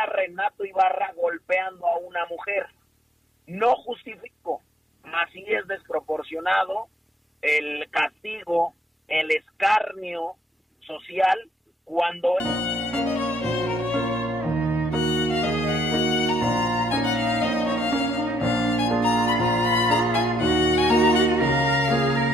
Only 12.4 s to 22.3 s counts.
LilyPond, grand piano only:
\new Staff \with { instrumentName = "Grand piano" } { \time 4/4 \key bes \minor \tempo 4 = 120 <bes,, bes,>4 <bes des' bes'>4 <bes,, bes,>4 <bes des' bes'>4 | <ees, ees>4 <bes ees' bes'>4 <ees, ees>4 <bes ees' bes'>4 | <bes,, bes,>4 <bes des' bes'>4 <bes,, bes,>4 <bes des' bes'>4 | <bes,, bes,>4 <bes d' aes'>4 <bes,, bes,>4 <bes d' aes'>4 |
<ees, ees>4 <bes ees' bes'>4 <des, des>4 <bes f' bes'>4 | }